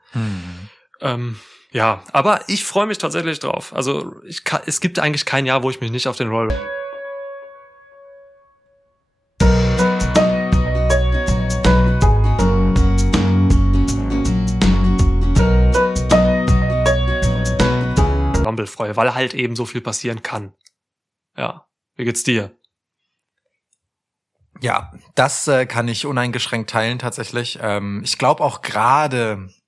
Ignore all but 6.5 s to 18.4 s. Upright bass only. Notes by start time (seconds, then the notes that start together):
9.41 B1
10.01 B1
10.52 B1
11.28 A#1
11.65 B1
12.02 G#1
12.39 F#1
12.76 F#1
13.14 F#2
13.50 F#1
13.88 G#1
14.25 A#1
14.63 F#1
15.00 E1
15.36 B1
15.96 B1
16.48 B1
17.22 A#1
17.59 B1
17.97 C#2
18.34 C#2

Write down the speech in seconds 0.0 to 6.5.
Mhm. Ähm, ja, aber ich freue mich tatsächlich drauf. Also ich kann, es gibt eigentlich kein Jahr, wo ich mich nicht auf den Royal